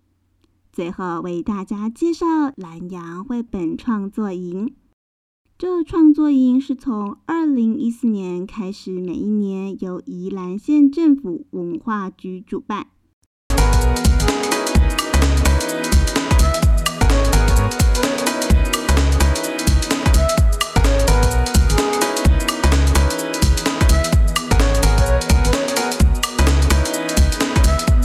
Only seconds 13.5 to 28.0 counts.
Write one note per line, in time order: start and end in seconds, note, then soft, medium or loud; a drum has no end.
13.50 22.21 B3 medium
13.50 14.73 F#4 medium
13.50 14.73 A#4 medium
13.50 22.21 D#5 medium
13.58 13.83 G#1 loud
13.58 14.50 B3 medium
13.58 14.50 F#4 medium
13.58 14.50 G#4 medium
13.58 14.50 A#4 medium
13.58 13.77 B4 medium
13.58 open hi-hat loud
13.58 shaker medium
13.73 kick medium
13.73 open hi-hat medium
13.73 shaker soft
13.81 13.92 B1 loud
13.81 shaker soft
13.96 closed hi-hat soft
13.96 shaker soft
14.05 14.16 C#2 loud
14.05 kick loud
14.05 open hi-hat loud
14.05 shaker medium
14.20 14.26 G#1 medium
14.20 14.67 G#4 medium
14.20 closed hi-hat medium
14.20 shaker soft
14.28 snare loud
14.28 shaker soft
14.43 cross-stick soft
14.43 closed hi-hat medium
14.43 shaker soft
14.52 15.10 C#4 medium
14.52 15.10 D#4 medium
14.52 15.10 E4 medium
14.52 15.10 B4 medium
14.52 open hi-hat loud
14.52 shaker medium
14.67 closed hi-hat medium
14.67 shaker soft
14.75 14.86 C#2 loud
14.75 16.61 E3 medium
14.75 16.61 G#4 medium
14.75 kick loud
14.75 shaker soft
14.90 shaker soft
14.99 open hi-hat loud
14.99 high woodblock medium
14.99 shaker medium
15.14 15.42 C#2 medium
15.14 15.19 C#4 medium
15.14 15.19 D#4 medium
15.14 15.19 E4 medium
15.14 15.19 B4 medium
15.14 closed hi-hat medium
15.14 shaker soft
15.22 cross-stick medium
15.22 snare loud
15.22 shaker soft
15.37 closed hi-hat soft
15.37 shaker soft
15.45 15.57 C#2 loud
15.45 16.27 C#4 medium
15.45 16.27 D#4 medium
15.45 16.27 E4 medium
15.45 16.27 B4 medium
15.45 cross-stick medium
15.45 open hi-hat loud
15.45 shaker medium
15.61 closed hi-hat medium
15.61 shaker soft
15.69 shaker soft
15.84 closed hi-hat soft
15.84 shaker soft
15.92 16.03 C#2 loud
15.92 kick medium
15.92 open hi-hat loud
15.92 shaker medium
16.07 closed hi-hat medium
16.07 shaker soft
16.16 snare loud
16.16 shaker soft
16.31 16.36 C#4 medium
16.31 16.36 D#4 medium
16.31 16.36 E4 medium
16.31 16.36 B4 medium
16.31 kick loud
16.31 cross-stick soft
16.31 closed hi-hat soft
16.31 shaker soft
16.39 16.50 C#2 loud
16.39 16.58 E5 medium
16.39 open hi-hat loud
16.39 shaker medium
16.54 closed hi-hat medium
16.54 shaker soft
16.63 18.48 F#4 medium
16.63 18.48 A#4 medium
16.63 kick loud
16.63 shaker soft
16.78 shaker soft
16.86 open hi-hat loud
16.86 high woodblock medium
16.86 shaker medium
17.01 17.29 G#1 medium
17.01 17.06 B3 medium
17.01 17.06 F#4 medium
17.01 17.06 G#4 medium
17.01 17.06 A#4 loud
17.01 kick loud
17.01 closed hi-hat medium
17.01 shaker soft
17.10 17.31 C#5 medium
17.10 cross-stick medium
17.10 snare loud
17.10 shaker soft
17.25 closed hi-hat soft
17.25 shaker soft
17.33 17.58 G#1 loud
17.33 18.25 B3 medium
17.33 18.25 F#4 medium
17.33 18.25 G#4 medium
17.33 18.25 A#4 medium
17.33 open hi-hat loud
17.33 shaker medium
17.48 17.53 C#5 medium
17.48 kick medium
17.48 open hi-hat medium
17.48 shaker soft
17.56 17.67 G#2 medium
17.56 17.66 C#5 medium
17.56 shaker soft
17.71 closed hi-hat soft
17.71 shaker soft
17.80 kick loud
17.80 open hi-hat loud
17.80 shaker medium
17.95 18.02 B4 medium
17.95 closed hi-hat medium
17.95 shaker soft
18.03 18.13 C#5 medium
18.03 snare loud
18.03 shaker soft
18.18 18.24 C#5 medium
18.18 cross-stick soft
18.18 closed hi-hat soft
18.18 shaker soft
18.27 18.85 C#4 medium
18.27 18.85 D#4 medium
18.27 18.85 E4 medium
18.27 18.85 B4 medium
18.27 open hi-hat loud
18.27 shaker medium
18.42 closed hi-hat medium
18.42 shaker soft
18.50 18.61 C#2 loud
18.50 20.36 E3 medium
18.50 20.36 G#4 medium
18.50 kick loud
18.50 shaker soft
18.65 shaker soft
18.74 open hi-hat loud
18.74 high woodblock medium
18.74 shaker medium
18.89 19.17 C#2 medium
18.89 18.94 C#4 medium
18.89 18.94 D#4 medium
18.89 18.94 E4 medium
18.89 18.94 B4 medium
18.89 closed hi-hat medium
18.89 shaker soft
18.97 cross-stick medium
18.97 snare loud
18.97 shaker soft
19.12 closed hi-hat soft
19.12 shaker soft
19.20 19.32 C#2 loud
19.20 20.02 C#4 medium
19.20 20.02 D#4 medium
19.20 20.02 E4 medium
19.20 20.02 B4 medium
19.20 cross-stick medium
19.20 open hi-hat loud
19.20 shaker medium
19.36 closed hi-hat medium
19.36 shaker soft
19.44 shaker soft
19.59 closed hi-hat soft
19.59 shaker soft
19.67 19.78 C#2 loud
19.67 kick medium
19.67 open hi-hat loud
19.67 shaker medium
19.82 closed hi-hat medium
19.82 shaker soft
19.91 snare loud
19.91 shaker soft
20.06 20.11 C#4 medium
20.06 20.11 D#4 medium
20.06 20.11 E4 medium
20.06 20.11 B4 medium
20.06 kick loud
20.06 cross-stick soft
20.06 closed hi-hat medium
20.06 shaker soft
20.14 20.25 C#2 loud
20.14 20.33 E5 medium
20.14 open hi-hat loud
20.14 shaker medium
20.29 closed hi-hat medium
20.29 shaker soft
20.38 22.23 F#4 medium
20.38 22.23 A#4 medium
20.38 kick loud
20.38 shaker soft
20.53 shaker soft
20.61 open hi-hat loud
20.61 high woodblock medium
20.61 shaker medium
20.76 21.04 G#1 medium
20.76 20.81 B3 loud
20.76 20.81 F#4 medium
20.76 20.81 G#4 medium
20.76 20.81 A#4 loud
20.76 kick loud
20.76 closed hi-hat medium
20.76 shaker soft
20.84 21.06 C#5 medium
20.84 cross-stick medium
20.84 snare loud
20.84 shaker soft
21.00 closed hi-hat soft
21.00 shaker soft
21.08 21.33 G#1 loud
21.08 22.00 B3 medium
21.08 22.00 F#4 medium
21.08 22.00 G#4 medium
21.08 22.00 A#4 medium
21.08 21.27 B4 medium
21.08 open hi-hat loud
21.08 shaker medium
21.23 kick medium
21.23 open hi-hat medium
21.23 shaker soft
21.31 21.42 B1 loud
21.31 shaker soft
21.46 closed hi-hat soft
21.46 shaker soft
21.55 21.66 C#2 loud
21.55 kick loud
21.55 open hi-hat loud
21.55 shaker medium
21.70 21.76 G#1 medium
21.70 22.17 G#4 medium
21.70 closed hi-hat medium
21.70 shaker soft
21.78 snare loud
21.78 shaker soft
21.93 cross-stick soft
21.93 closed hi-hat medium
21.93 shaker soft
22.02 22.60 C#4 medium
22.02 22.60 D#4 medium
22.02 22.60 E4 medium
22.02 22.60 B4 medium
22.02 open hi-hat loud
22.02 shaker medium
22.17 closed hi-hat medium
22.17 shaker soft
22.25 22.36 C#2 loud
22.25 24.11 E3 medium
22.25 24.11 B3 medium
22.25 24.11 G#4 medium
22.25 28.04 D#5 medium
22.25 kick loud
22.25 shaker soft
22.40 shaker soft
22.49 open hi-hat loud
22.49 high woodblock medium
22.49 shaker medium
22.64 22.92 C#2 medium
22.64 22.69 C#4 medium
22.64 22.69 D#4 medium
22.64 22.69 E4 medium
22.64 22.69 B4 medium
22.64 closed hi-hat medium
22.64 shaker soft
22.72 cross-stick medium
22.72 snare loud
22.72 shaker soft
22.87 closed hi-hat soft
22.87 shaker soft
22.95 23.06 C#2 loud
22.95 23.77 C#4 medium
22.95 23.77 D#4 medium
22.95 23.77 E4 medium
22.95 23.77 B4 medium
22.95 cross-stick medium
22.95 open hi-hat loud
22.95 shaker medium
23.11 closed hi-hat medium
23.11 shaker soft
23.19 shaker soft
23.34 closed hi-hat soft
23.34 shaker soft
23.42 23.53 C#2 loud
23.42 kick medium
23.42 open hi-hat loud
23.42 shaker medium
23.57 closed hi-hat medium
23.57 shaker soft
23.66 snare loud
23.66 shaker soft
23.81 23.86 C#4 medium
23.81 23.86 D#4 medium
23.81 23.86 E4 medium
23.81 23.86 B4 medium
23.81 kick loud
23.81 cross-stick soft
23.81 closed hi-hat medium
23.81 shaker soft
23.89 24.00 C#2 loud
23.89 24.08 E5 medium
23.89 open hi-hat loud
23.89 shaker medium
24.04 closed hi-hat medium
24.04 shaker soft
24.12 28.04 B3 medium
24.12 25.98 F#4 medium
24.12 25.98 A#4 medium
24.12 kick loud
24.12 shaker soft
24.28 shaker soft
24.36 open hi-hat loud
24.36 high woodblock medium
24.36 shaker medium
24.51 24.79 G#1 medium
24.51 24.56 B3 loud
24.51 24.56 F#4 medium
24.51 24.56 G#4 medium
24.51 24.56 A#4 loud
24.51 kick loud
24.51 closed hi-hat medium
24.51 shaker soft
24.59 24.81 C#5 loud
24.59 cross-stick medium
24.59 snare loud
24.59 shaker soft
24.75 closed hi-hat soft
24.75 shaker soft
24.83 25.08 G#1 loud
24.83 25.28 B3 medium
24.83 25.28 F#4 medium
24.83 25.28 G#4 medium
24.83 25.28 A#4 medium
24.83 open hi-hat loud
24.83 shaker medium
24.98 25.03 C#5 medium
24.98 kick medium
24.98 open hi-hat medium
24.98 shaker soft
25.06 25.17 B1 loud
25.06 25.16 C#5 medium
25.06 shaker soft
25.21 closed hi-hat soft
25.21 shaker soft
25.30 25.41 C#2 loud
25.30 25.44 B3 medium
25.30 25.44 F#4 medium
25.30 25.44 G#4 medium
25.30 25.44 A#4 medium
25.30 kick loud
25.30 open hi-hat loud
25.30 shaker medium
25.45 25.51 G#1 medium
25.45 25.52 B4 loud
25.45 closed hi-hat medium
25.45 shaker soft
25.53 25.63 C#5 medium
25.53 snare loud
25.53 shaker soft
25.68 25.74 C#5 medium
25.68 cross-stick soft
25.68 closed hi-hat medium
25.68 shaker soft
25.77 25.86 B3 medium
25.77 25.86 F#4 medium
25.77 25.86 G#4 medium
25.77 25.86 A#4 medium
25.77 open hi-hat loud
25.77 shaker medium
25.92 closed hi-hat medium
25.92 shaker soft
26.00 26.11 C#2 loud
26.00 27.86 E3 medium
26.00 27.86 G#4 medium
26.00 kick loud
26.00 shaker soft
26.15 shaker soft
26.23 open hi-hat loud
26.23 high woodblock medium
26.23 shaker medium
26.39 26.67 C#2 medium
26.39 26.44 C#4 medium
26.39 26.44 D#4 medium
26.39 26.44 E4 medium
26.39 26.44 B4 medium
26.39 closed hi-hat medium
26.39 shaker soft
26.47 cross-stick medium
26.47 snare loud
26.47 shaker soft
26.62 closed hi-hat soft
26.62 shaker soft
26.70 26.82 C#2 medium
26.70 27.52 C#4 medium
26.70 27.52 D#4 medium
26.70 27.52 E4 medium
26.70 27.52 B4 medium
26.70 cross-stick medium
26.70 open hi-hat loud
26.70 shaker medium
26.85 closed hi-hat medium
26.85 shaker soft
26.94 shaker soft
27.09 closed hi-hat soft
27.09 shaker soft
27.17 27.28 C#2 loud
27.17 kick medium
27.17 open hi-hat loud
27.17 shaker medium
27.32 closed hi-hat medium
27.32 shaker soft
27.41 snare loud
27.41 shaker soft
27.56 27.61 C#4 medium
27.56 27.61 D#4 medium
27.56 27.61 E4 medium
27.56 27.61 B4 medium
27.56 kick loud
27.56 cross-stick soft
27.56 closed hi-hat soft
27.56 shaker soft
27.64 27.75 C#2 medium
27.64 27.83 E5 loud
27.64 open hi-hat loud
27.64 shaker medium
27.79 closed hi-hat medium
27.79 shaker soft
27.87 28.04 F#4 medium
27.87 28.04 A#4 medium
27.87 kick loud
27.87 shaker soft